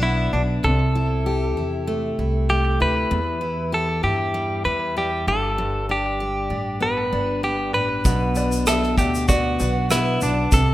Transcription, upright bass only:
0.00 0.29 B1 medium
0.33 0.61 B1 medium
0.64 1.57 C2 medium
1.57 2.14 E2 medium
2.19 2.76 C2 medium
2.81 3.09 D2 medium
3.11 4.00 E2 medium
4.03 4.61 G2 medium
4.65 5.23 E2 medium
5.27 6.47 G1 medium
6.50 7.08 A1 medium
7.12 7.74 G1 medium
7.74 8.03 A1 medium
8.05 8.94 B1 medium
8.98 9.56 D2 medium
9.60 10.18 B1 medium
10.22 10.50 B1 medium
10.52 10.73 C2 medium

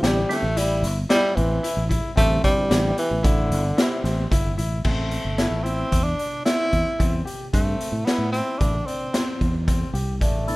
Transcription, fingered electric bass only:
0.03 0.24 A1 medium
0.43 0.84 A1 medium
0.83 1.04 G1 medium
1.37 1.58 A1 medium
1.77 1.98 A1 medium
2.17 2.38 A1 loud
2.71 2.92 A1 medium
3.11 3.52 A1 medium
3.50 3.71 G1 medium
4.04 4.25 A1 medium
4.31 4.55 G1 medium
4.58 4.82 A1 medium
4.85 5.17 A1 medium
5.25 5.46 G1 medium
5.51 5.83 A1 medium
5.92 6.13 E2 medium
6.73 6.83 E2 medium
7.00 7.21 E2 medium
7.54 7.75 G2 medium
7.92 8.03 A2 medium
8.18 8.40 A2 medium
8.61 8.82 A1 medium
9.41 9.83 E2 medium
9.93 10.21 C2 medium
10.21 10.53 A1 medium

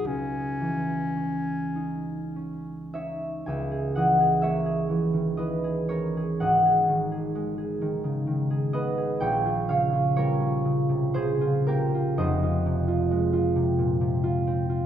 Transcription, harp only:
0.00 1.74 D#4 soft
0.04 3.47 C#2 soft
0.60 3.51 E3 soft
1.17 2.35 C#4 soft
1.76 2.93 D#4 soft
2.36 5.89 C#4 soft
2.94 3.51 D#4 soft
2.94 4.42 C#5 soft
2.94 3.47 E5 medium
3.46 6.45 C#2 soft
3.46 4.41 E5 medium
3.46 7.36 G#5 medium
3.72 4.19 G#4 soft
3.95 4.88 E3 soft
3.95 5.36 D#5 medium
3.95 4.75 F#5 medium
4.20 4.64 G#4 soft
4.42 6.46 A#3 soft
4.42 5.88 C#5 medium
4.42 6.45 E5 medium
4.66 5.63 G#4 soft
4.89 5.37 E3 soft
5.13 5.57 D#3 soft
5.37 6.45 E3 soft
5.37 8.73 B4 medium
5.37 6.26 D#5 medium
5.64 6.16 G#4 soft
5.89 6.45 C#4 soft
5.89 6.45 A#4 medium
5.89 6.44 C#5 medium
6.17 6.64 G#4 soft
6.40 9.26 G#1 soft
6.40 8.72 D#5 medium
6.40 9.26 F#5 medium
6.65 7.10 G#4 soft
6.89 7.80 D#3 soft
7.12 7.57 G#4 soft
7.35 9.27 G#3 soft
7.58 8.49 G#4 soft
7.81 8.26 D#3 soft
8.04 8.44 C#3 soft
8.27 9.26 D#3 soft
8.50 8.96 G#4 soft
8.73 9.26 B3 soft
8.73 9.26 B4 medium
8.73 9.25 D#5 medium
8.98 9.26 G#4 soft
9.20 12.21 A#1 medium
9.20 9.69 C#5 medium
9.20 12.21 G5 medium
9.46 9.92 F4 soft
9.69 10.64 C#3 soft
9.69 10.15 C#5 medium
9.69 13.59 F5 medium
9.93 10.39 F4 soft
10.16 12.22 G3 soft
10.16 11.65 A#4 medium
10.16 12.22 C#5 medium
10.40 11.40 F4 soft
10.65 11.14 C#3 soft
10.89 11.32 C3 soft
11.14 12.22 C#3 soft
11.14 14.86 G#4 medium
11.14 12.03 C5 medium
11.41 11.93 F4 medium
11.67 12.22 A#3 medium
11.67 12.22 G4 medium
11.67 12.22 A#4 medium
11.95 12.42 F4 medium
12.17 14.86 F1 medium
12.17 14.86 F2 medium
12.17 14.86 C5 medium
12.17 14.86 D#5 medium
12.43 12.87 F4 soft
12.66 13.54 C3 soft
12.88 13.32 F4 medium
13.11 14.86 G#3 medium
13.33 14.22 F4 medium
13.56 14.00 C3 medium
13.79 14.16 A#2 soft
14.01 14.86 C3 soft
14.24 14.68 F4 medium
14.47 14.86 C4 medium
14.69 14.86 F4 medium

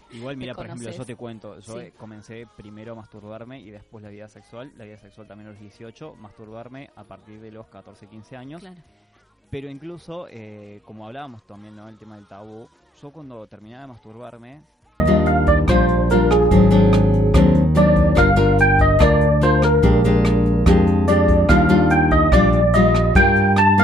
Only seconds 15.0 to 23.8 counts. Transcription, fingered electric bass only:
15.00 15.64 D#2 medium
15.68 16.47 A#1 medium
16.51 17.30 G#1 medium
17.34 18.13 D#2 medium
18.17 18.96 G1 loud
19.00 19.79 D2 medium
19.84 20.62 A#1 medium
20.66 21.45 F2 medium
21.49 22.28 D#2 loud
22.32 23.11 A#1 medium
23.15 23.84 G2 loud

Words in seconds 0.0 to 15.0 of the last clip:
Igual, mira, por ejemplo, yo te cuento, yo Sí. eh, comencé primero a masturbarme y después la vida sexual, la vida sexual también a los 18, masturbarme a partir de los 14, 15 años. Claro. Pero incluso, eh, como hablábamos también, ¿no? El tema del tabú, yo cuando terminaba de masturbarme,